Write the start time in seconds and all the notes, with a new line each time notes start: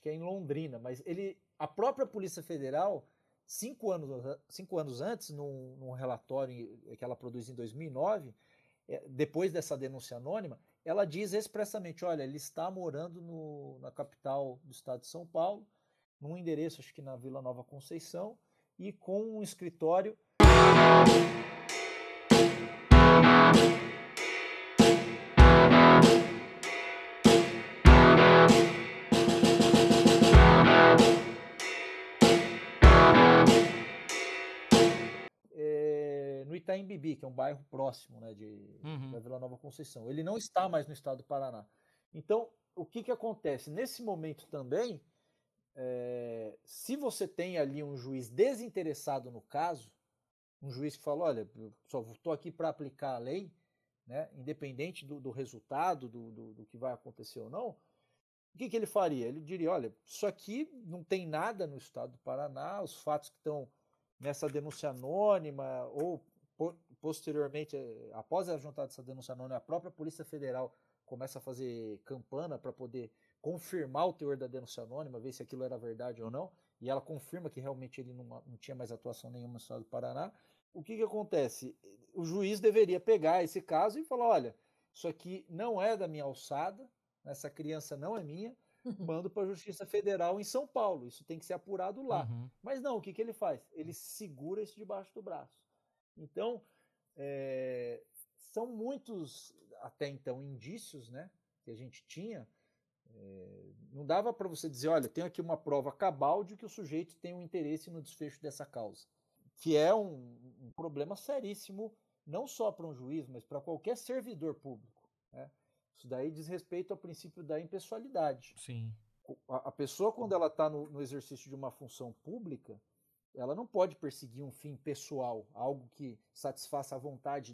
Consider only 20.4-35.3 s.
20.43 E2 B2 E3, kick, crash
20.76 E2 B2 E3
21.06 snare, crash
21.69 crash
22.30 snare, crash
22.91 E2 B2 E3, kick, crash
23.23 E2 B2 E3
23.53 snare, crash
24.17 crash
24.78 snare, crash
25.38 E2 B2 E3, kick, crash
25.71 E2 B2 E3
26.02 snare, crash
26.63 crash
27.24 snare, crash
27.85 E2 B2 E3, kick, crash
28.17 E2 B2 E3
28.48 snare, crash
29.12 snare
29.28 snare
29.43 snare
29.60 snare
29.73 snare
29.90 snare
30.05 snare
30.21 snare
30.33 E2 B2 E3, kick, crash
30.65 E2 B2 E3
30.98 snare, crash
31.59 crash
32.21 snare, crash
32.82 E2 B2 E3, kick, crash
33.14 E2 B2 E3
33.46 snare, crash
34.09 crash
34.71 snare, crash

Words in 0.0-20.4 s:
que é em Londrina, mas ele, a própria Polícia Federal, cinco anos, cinco anos antes, num, num relatório que ela produz em 2009, é, depois dessa denúncia anônima, ela diz expressamente: olha, ele está morando no, na capital do estado de São Paulo, num endereço, acho que na Vila Nova Conceição, e com um escritório